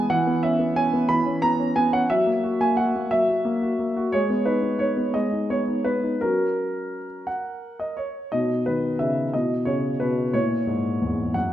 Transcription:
Already playing: B3 G#5
0.10 E3 F#5
0.27 B3
0.43 C#4 E5
0.59 B3
0.76 C#4 G#5
0.93 B3
1.09 E3 B5
1.26 C#4
1.42 B3 A#5
1.60 C#4
1.76 B3 G#5
1.93 C#4 F#5
2.10 F#3 E5
2.26 A#3
2.43 F#4
2.61 A#3 G#5
2.77 F#4 F#5
2.96 A#3
3.11 F#3 E5
3.29 F#4
3.45 A#3
3.62 F#4
3.79 A#3
3.97 F#4
4.12 G#3 C#5
4.30 B3
4.45 D#4 B4
4.62 B3
4.79 D#4 C#5
4.97 B3
5.14 G#3 D#5
5.32 D#4
5.50 B3 C#5
5.67 D#4
5.84 B3 B4
6.03 D#4
6.21 F#3 C#4 F#4 A#4
7.27 F#5
7.80 D#5
7.97 C#5
8.32 B2 D#4 D#5
8.66 D#3 B4
8.99 C#3 E5
9.33 B2 E4 D#5
9.65 C#3 C#5
10.00 B2 B4
10.33 A#2 E4 C#5
10.67 G#2
11.01 E2
11.34 F#2 F#5

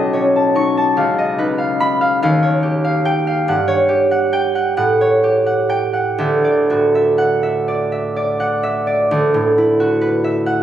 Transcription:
Already playing: B1 B3 C#4 B4 C#5 D#5 A5 B5
0.13 C#4 C#5
0.36 A5
0.55 D#4 C#6
0.77 A5
0.97 C#2 F5
1.18 D#5
1.38 D#4 B4
1.58 F5
1.80 B5
2.01 F5
2.22 D#2 F5
2.43 C#5
2.63 G4
2.84 F5
3.05 G5
3.27 F5
3.48 G2 F#5
3.68 C#5
3.89 G4
4.11 F#5
4.33 G5
4.55 F#5
4.77 A2 F#5
5.01 C#5
5.23 G4
5.46 F#5
5.69 G5
5.93 F#5
6.18 D2 E5
6.44 D5
6.70 A2 F#4
6.95 E5
7.18 F#5
7.43 E5
7.68 D5
7.92 E5
8.16 D5
8.40 F#5
8.63 E5
8.87 D5
9.11 D2
9.34 A2
9.58 E4
9.80 F#4
10.01 B4
10.24 E5
10.46 F#5

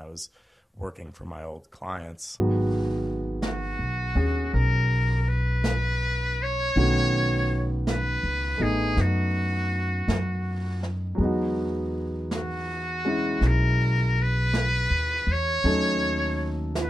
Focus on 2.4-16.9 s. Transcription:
Already playing: G#1 D#3 F#3 G#3 B3 F#4
3.42 F#4, brush sweep, snare, hi-hat pedal
3.79 B1
4.15 D#2 C#4 G#4
4.54 B1 A#4, brush sweep
5.20 A#4
5.28 B4
5.64 brush sweep, snare, hi-hat pedal
6.43 C#5
6.76 B1 D#3 A3 B3 C#4 F#4, brush sweep
7.87 B4, brush sweep, snare, hi-hat pedal
8.23 C#2
8.57 A1 A3 B3 D#4
8.62 G#4
8.97 F#2 F#4, brush sweep, snare
10.08 F#2, brush sweep, snare, hi-hat pedal
10.83 snare
11.15 E2 F#3 G#3
11.20 B3 D#4, brush sweep
11.25 F#4
12.31 brush sweep, snare, hi-hat pedal
12.36 F#4
13.05 G#3 C#4 E4
13.41 B1, brush sweep, snare
13.47 A#4
14.22 B4
14.53 brush sweep, snare, hi-hat pedal
14.90 D#2
15.27 E2
15.32 C#5
15.64 D#2 F#3 A3 C#4 D#4 A4, brush sweep
16.75 brush sweep, snare, hi-hat pedal
16.81 B4

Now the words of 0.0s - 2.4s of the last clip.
I was working for my old clients.